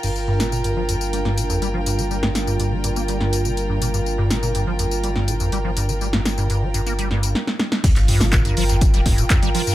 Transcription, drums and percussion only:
0.03 crash, tambourine
0.16 tambourine
0.40 snare, closed hi-hat, tambourine
0.52 tambourine
0.64 closed hi-hat, tambourine
0.89 closed hi-hat, tambourine
1.01 tambourine
1.13 closed hi-hat, tambourine
1.25 snare
1.38 closed hi-hat, tambourine
1.50 tambourine
1.62 closed hi-hat, tambourine
1.86 closed hi-hat, tambourine
1.99 tambourine
2.11 tambourine
2.23 snare
2.35 snare, closed hi-hat, tambourine
2.47 tambourine
2.60 closed hi-hat, tambourine
2.84 closed hi-hat, tambourine
2.96 tambourine
3.08 closed hi-hat, tambourine
3.21 snare
3.33 closed hi-hat, tambourine
3.45 tambourine
3.57 closed hi-hat, tambourine
3.82 closed hi-hat, tambourine
3.94 tambourine
4.06 tambourine
4.31 snare, closed hi-hat, tambourine
4.43 tambourine
4.55 closed hi-hat, tambourine
4.79 closed hi-hat, tambourine
4.91 tambourine
5.04 closed hi-hat, tambourine
5.16 snare
5.28 closed hi-hat, tambourine
5.40 tambourine
5.52 closed hi-hat, tambourine
5.77 closed hi-hat, tambourine
5.89 tambourine
6.01 tambourine
6.13 snare
6.25 snare, closed hi-hat, tambourine
6.38 tambourine
6.50 closed hi-hat, tambourine
6.74 closed hi-hat, tambourine
6.87 tambourine
6.99 closed hi-hat, tambourine
7.11 snare
7.23 closed hi-hat, tambourine
7.35 snare
7.47 snare
7.59 snare
7.72 snare
7.84 kick, closed hi-hat, tambourine, crash
7.96 clap, closed hi-hat, tambourine
8.08 closed hi-hat, open hi-hat
8.21 snare, closed hi-hat, tambourine
8.33 kick, snare, clap, closed hi-hat, tambourine
8.45 closed hi-hat, tambourine
8.57 closed hi-hat, open hi-hat
8.69 snare, closed hi-hat, tambourine
8.81 kick, closed hi-hat, tambourine
8.94 snare, closed hi-hat, tambourine
9.06 kick, snare, closed hi-hat, open hi-hat
9.18 closed hi-hat, tambourine
9.30 kick, snare, clap, closed hi-hat, tambourine
9.43 snare, closed hi-hat, tambourine
9.55 closed hi-hat, open hi-hat
9.67 tambourine

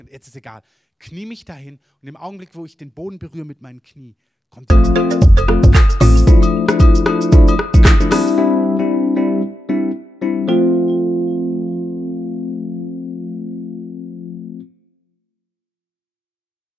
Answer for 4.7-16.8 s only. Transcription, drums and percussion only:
4.70 high agogo
4.84 shaker
4.95 high agogo
5.11 shaker
5.22 kick, shaker
5.37 high agogo, shaker
5.49 cross-stick
5.63 kick, shaker
5.74 kick, clap, high agogo, shaker
5.90 shaker
6.00 open hi-hat, high agogo, shaker
6.17 shaker
6.27 kick, shaker
6.43 high agogo, shaker
6.68 cross-stick, shaker
6.80 kick, high agogo, shaker
6.95 shaker
7.06 cross-stick, high agogo
7.21 shaker
7.32 kick, shaker
7.48 high agogo, shaker
7.59 cross-stick
7.74 kick, shaker
7.85 kick, cross-stick, clap, high agogo, shaker
8.00 shaker
8.11 cross-stick, open hi-hat, high agogo, shaker
8.27 shaker

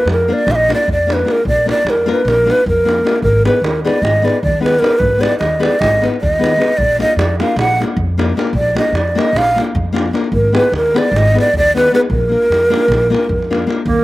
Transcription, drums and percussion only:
0.08 davul high
0.18 davul high
0.39 davul high
0.48 davul high
0.60 davul high
0.70 davul high
0.89 davul low
1.10 davul high
1.19 davul high
1.28 davul high
1.38 davul high
1.47 davul low
1.58 davul high
1.69 davul high
1.87 davul high
1.97 davul high
2.09 davul high
2.19 davul high
2.28 davul high
2.50 davul high
2.68 davul low
2.89 davul high
2.99 davul high
3.07 davul high
3.16 davul high
3.24 davul low
3.36 davul high
3.45 davul high
3.64 davul high
3.76 davul high
3.87 davul high
3.96 davul high
4.05 davul high
4.16 davul high
4.28 davul high
4.46 davul low
4.66 davul high
4.75 davul high
4.84 davul high
4.92 davul high
5.01 davul low
5.13 davul high
5.23 davul high
5.32 davul high
5.41 davul high
5.63 davul high
5.73 davul high
5.82 davul high, davul low
5.93 davul high
6.04 davul high
6.14 davul high
6.24 davul low
6.34 davul high
6.44 davul high
6.62 davul high
6.80 davul low
6.91 davul high
7.00 davul high
7.19 davul high
7.29 davul high
7.40 davul high
7.50 davul high
7.59 davul high
7.70 davul high
7.82 davul high
7.98 davul low
8.19 davul high
8.29 davul high
8.39 davul high
8.47 davul high
8.55 davul low
8.66 davul high
8.77 davul high
8.95 davul high
9.08 davul high
9.19 davul high
9.27 davul high
9.36 davul high
9.47 davul high
9.58 davul high
9.76 davul low
9.96 davul high
10.06 davul high
10.15 davul high
10.24 davul high
10.33 davul low
10.45 davul high
10.55 davul high
10.73 davul high
10.86 davul high
10.96 davul high
11.07 davul high
11.16 davul high
11.28 davul high
11.38 davul high
11.57 davul low
11.77 davul high
11.86 davul high
11.95 davul high
12.03 davul high
12.11 davul low
12.21 davul high
12.42 davul high
12.52 davul high
12.63 davul high
12.74 davul high
12.83 davul high
12.92 davul high, davul low
13.04 davul high
13.15 davul high
13.24 davul high
13.33 davul low
13.42 davul high
13.53 davul high
13.62 davul high
13.71 davul high
13.88 davul low
13.99 davul high

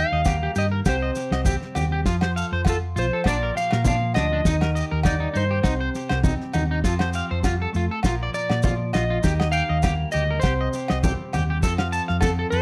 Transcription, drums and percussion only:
0.25 kick, snare, high conga, low agogo, maracas
0.55 muted conga, maracas
0.85 kick, snare, muted conga, low agogo, maracas
1.15 snare, muted conga, maracas
1.32 snare, low agogo
1.45 kick, high conga, maracas
1.62 snare
1.75 high conga, low agogo, maracas
2.06 kick, snare, muted conga, maracas
2.21 snare, low agogo
2.37 maracas
2.65 kick, snare, high conga, low agogo, maracas
2.96 muted conga, maracas
3.24 kick, snare, muted conga, low agogo, maracas
3.55 snare, muted conga, maracas
3.71 snare, low agogo
3.84 kick, high conga, maracas
4.14 snare, low agogo, maracas
4.45 kick, snare, muted conga, high conga, maracas
4.61 snare, low agogo
4.76 maracas
5.03 kick, snare, high conga, low agogo, maracas
5.34 muted conga, maracas
5.63 kick, snare, low agogo, maracas
5.94 snare, muted conga, maracas
6.09 snare, low agogo
6.24 kick, high conga, maracas
6.41 snare
6.53 high conga, low agogo, maracas
6.84 kick, snare, muted conga, maracas
6.99 snare, low agogo
7.13 maracas
7.43 kick, snare, high conga, low agogo, maracas
7.74 muted conga, maracas
8.03 kick, snare, low agogo, maracas
8.34 muted conga, maracas
8.50 snare, low agogo
8.63 kick, high conga, maracas
8.93 snare, low agogo, maracas
9.23 kick, snare, muted conga, high conga, maracas
9.40 snare, low agogo
9.52 maracas
9.83 kick, snare, high conga, low agogo, maracas
10.12 muted conga, maracas
10.42 kick, snare, muted conga, low agogo, maracas
10.73 snare, muted conga, maracas
10.88 snare, low agogo
11.03 kick, high conga, maracas
11.33 high conga, low agogo, maracas
11.63 kick, snare, muted conga, maracas
11.78 snare, low agogo
11.93 maracas
12.08 snare
12.21 kick, snare, high conga, low agogo, maracas
12.52 muted conga, maracas

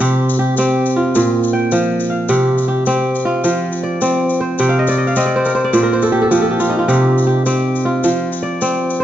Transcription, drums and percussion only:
0.01 shaker
0.29 shaker
0.57 shaker
0.86 shaker
1.15 shaker
1.43 shaker
1.71 shaker
2.00 shaker
2.29 shaker
2.58 shaker
2.86 shaker
3.15 shaker
3.44 shaker
3.72 shaker
4.01 shaker
4.30 shaker
4.58 shaker
4.87 shaker
5.07 shaker
5.16 shaker
5.45 shaker
5.55 shaker
5.73 shaker
5.93 shaker
6.02 shaker
6.12 shaker
6.31 shaker
6.60 shaker
6.89 shaker
7.18 shaker
7.46 shaker
7.76 shaker
8.04 shaker
8.32 shaker
8.61 shaker
8.90 shaker

